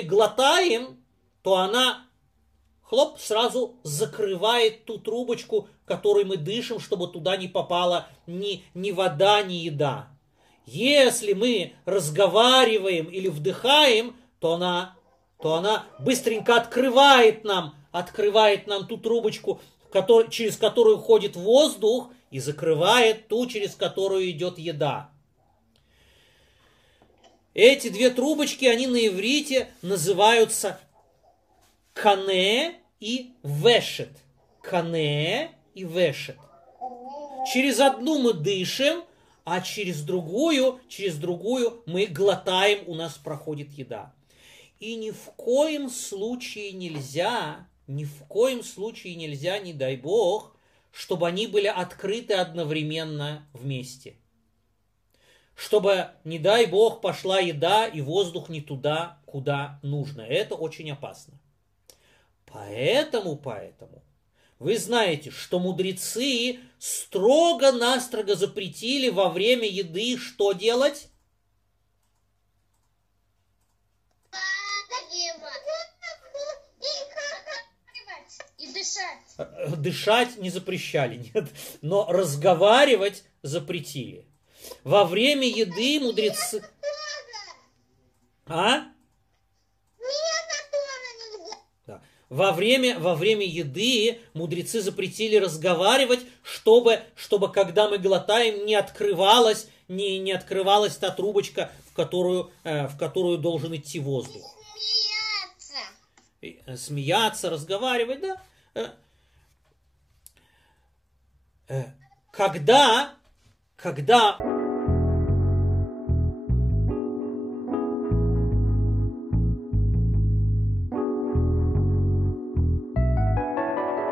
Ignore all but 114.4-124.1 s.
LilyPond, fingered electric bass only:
\new Staff \with { instrumentName = "Fingered electric bass" } { \clef bass \time 4/4 \key e \mixolydian \tempo 4 = 74 r8 e,,8 fis,,8. r16 e,,16 r16 b,,16 gis,,16 r4 | r8 a,,8 gis,,8. r16 a,,16 r16 gis,,16 a,,16 gis,,4 | r8 e,,8 fis,,8. r16 e,,16 r16 b,,16 gis,,16 r4 | }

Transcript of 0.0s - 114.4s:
глотаем, то она хлоп, сразу закрывает ту трубочку, которой мы дышим, чтобы туда не попала ни, ни вода, ни еда. Если мы разговариваем или вдыхаем, то она, то она быстренько открывает нам, открывает нам ту трубочку, который, через которую ходит воздух, и закрывает ту, через которую идет еда. Эти две трубочки, они на иврите называются кане и вешет. Кане и вешет. Через одну мы дышим, а через другую, через другую мы глотаем, у нас проходит еда. И ни в коем случае нельзя, ни в коем случае нельзя, не дай бог, чтобы они были открыты одновременно вместе– чтобы, не дай бог, пошла еда и воздух не туда, куда нужно. Это очень опасно. Поэтому, поэтому, вы знаете, что мудрецы строго-настрого запретили во время еды что делать? И дышать. Дышать не запрещали, нет. Но разговаривать запретили. Во время еды мудрецы... А? Да. Во время, во время еды мудрецы запретили разговаривать, чтобы, чтобы когда мы глотаем, не открывалась, не, не открывалась та трубочка, в которую, э, в которую должен идти воздух. Смеяться. Э, Смеяться, разговаривать, да. Э, э, Когда когда